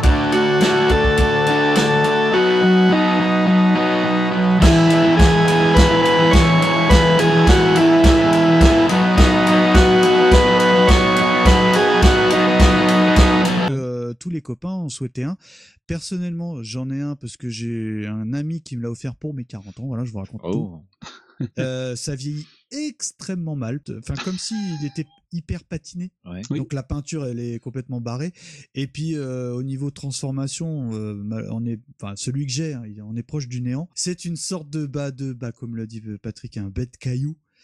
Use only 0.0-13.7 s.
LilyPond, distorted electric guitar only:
\new Staff \with { instrumentName = "Distorted electric guitar" } { \clef bass \time 4/4 \key b \dorian \tempo 4 = 105 <d a d'>8 <d a>8 <d a d'>8 <d a>8 <d a>8 <d a d'>8 <d a>8 <d a>8 | <b, fis b>8 <b, fis>8 <b, fis b>8 <b, fis>8 <b, fis>8 <b, fis b>8 <b, fis>8 <b, fis>8 | \key e \major <e, b, e>8 <e, b, e>16 <b, e>16 <e, b, e>8 <e, b, e>16 <b, e>8 <b, e>8 <b, e>16 <e, b, e>8 <e, b, e>16 <b, e>16 | <e, b, e>8 <e, b, e>16 <b, e>16 <e, b, e>8 <e, b, e>16 <b, e>8 <b, e>8 <b, e>16 <e, b, e>8 <b, fis b>16 <fis b>16 |
<b, fis b>8 <b, fis b>16 <fis b>16 <b, fis b>8 <b, fis b>16 <fis b>8 <fis b>8 <fis b>16 <b, fis b>8 <b, fis b>16 <fis b>16 | <b, fis b>8 <b, fis b>16 <fis b>16 <b, fis b>8 <b, fis b>16 <fis b>8 <fis b>8 <fis b>16 <b, fis b>8 <b, fis b>16 <fis b>16 | }